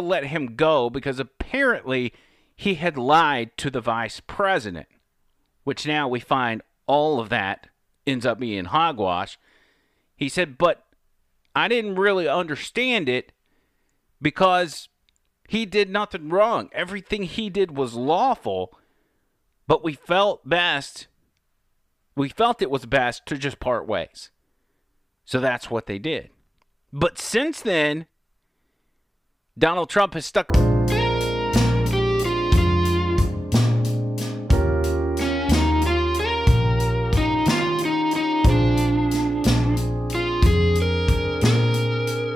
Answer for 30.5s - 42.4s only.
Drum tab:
HH |xxxxxxxxxxxx|xxxxxxxxxxxx|xxxxxxxxxxxx|
SD |---o-----o-o|--oo-----o--|--oo-----o--|
BD |o-----o-o---|o-----o-o---|o-----o-o---|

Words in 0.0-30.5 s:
let him go because apparently he had lied to the vice president, which now we find all of that ends up being hogwash. He said, but I didn't really understand it because he did nothing wrong. Everything he did was lawful, but we felt best, we felt it was best to just part ways. So that's what they did. But since then, Donald Trump has stuck